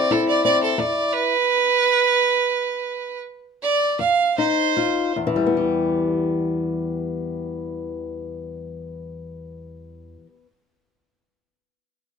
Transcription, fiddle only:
0.00 0.13 D5 medium
0.12 0.27 A4 medium
0.28 0.44 D5 medium
0.45 0.60 D5 loud
0.63 0.80 A4 medium
0.79 1.15 D5 medium
1.13 3.21 B4 loud
3.63 3.98 D5 medium
4.00 4.36 F5 medium
4.38 5.14 C5 loud

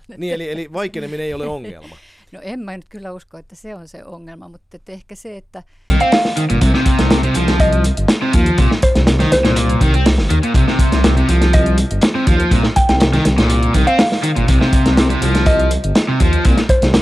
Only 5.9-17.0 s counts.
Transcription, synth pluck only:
6.01 6.08 F5 medium
6.12 6.21 F5 medium
7.60 7.73 D#5 medium
8.83 8.96 C5 medium
9.32 9.69 C5 medium
11.54 11.66 D#5 medium
12.76 12.84 G5 medium
12.89 12.97 G5 medium
13.87 13.95 F5 medium
13.99 14.08 F5 medium
15.46 15.59 D#5 medium
16.70 16.82 C5 medium

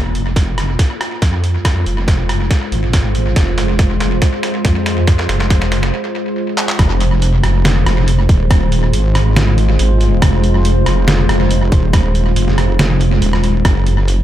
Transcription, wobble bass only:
0.00 0.77 F1 medium
1.22 1.85 F2 medium
1.86 2.49 F1 loud
2.72 3.35 G#1 medium
3.36 4.20 F1 loud
4.65 5.27 F2 loud
5.29 5.92 F1 loud
6.79 7.42 F1 loud
7.43 7.85 F1 medium
7.86 8.28 F1 loud
8.29 8.92 D#1 loud
8.93 9.78 G#1 loud
9.79 10.20 G#1 medium
10.22 10.85 F1 loud
10.86 11.28 F1 medium
11.29 11.70 F1 medium
11.72 12.35 D#1 loud
12.36 13.20 F1 loud
13.22 13.63 D#1 loud
13.65 14.24 F#1 loud

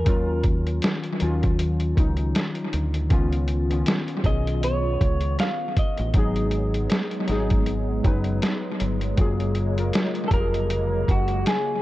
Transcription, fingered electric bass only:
0.07 0.79 D#2 loud
1.22 1.93 D#2 medium
1.98 2.32 C#2 loud
2.74 3.08 D2 medium
3.11 3.83 C#2 loud
4.25 4.96 B1 medium
5.02 5.36 C#2 loud
5.99 6.13 A1 loud
6.15 6.87 G#1 loud
7.29 8.01 G#1 medium
8.05 8.39 F#1 loud
8.81 9.15 G1 medium
9.19 9.90 F#1 loud
10.32 11.04 F1 medium
11.09 11.43 F#1 loud

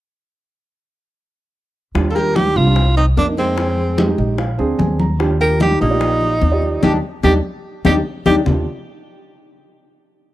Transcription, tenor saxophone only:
2.11 2.16 A4 medium
2.15 2.37 A#4 loud
2.36 2.58 G4 loud
2.56 2.96 F4 medium
2.97 3.06 D#4 medium
3.18 3.27 D4 medium
3.38 4.15 C4 medium
5.41 5.60 A#4 loud
5.62 5.80 G4 loud
5.82 6.79 D#4 medium
6.84 6.93 G4 medium
7.24 7.34 G4 medium
7.86 7.95 G4 medium
8.26 8.36 G4 medium

